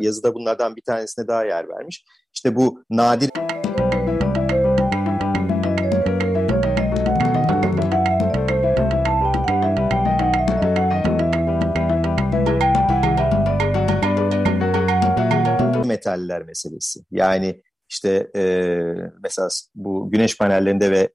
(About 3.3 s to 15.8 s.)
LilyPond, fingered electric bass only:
\new Staff \with { instrumentName = "Fingered electric bass" } { \clef bass \time 4/4 \key e \minor \tempo 4 = 211 r4. b,,4. c,4~ | c,4. g,4 g,8 fis,4~ | fis,4. fis,4. b,,4~ | b,,4. b,4 g,8 fis,4~ |
fis,4. c,4. c,4~ | c,4. g,4 c,8 b,,4~ | b,,4. fis,4. e,4~ | e,4. e,4. c,4~ |
c,4. c,4. g,,4~ | g,,4. g,4. fis,4~ | fis,4. ais,4. b,4 | }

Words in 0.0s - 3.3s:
yazıda bunlardan bir tanesine daha yer vermiş. İşte bu nadir